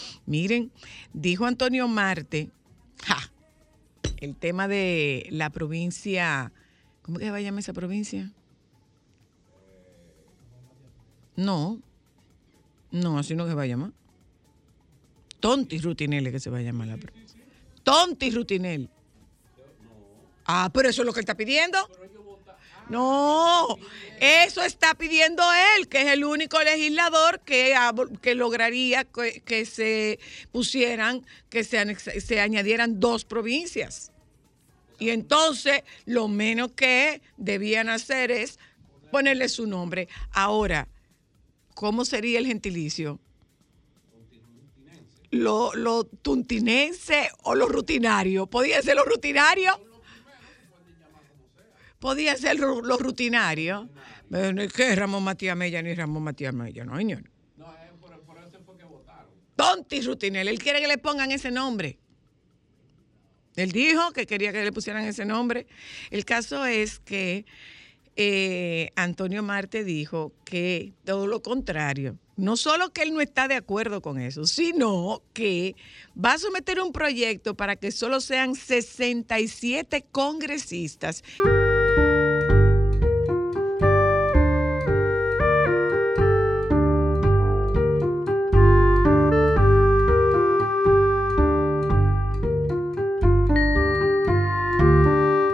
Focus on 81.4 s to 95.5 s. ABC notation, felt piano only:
X:1
M:9/8
L:1/8
Q:3/8=76
K:Gm
V:1 name="Felt piano"
G2 D2 G2 B F G | G2 D2 G2 B F G | G2 D2 G2 B F G | G2 D2 G2 B F G |
G2 D2 G2 B F G | F D2 G F2 F D2 |]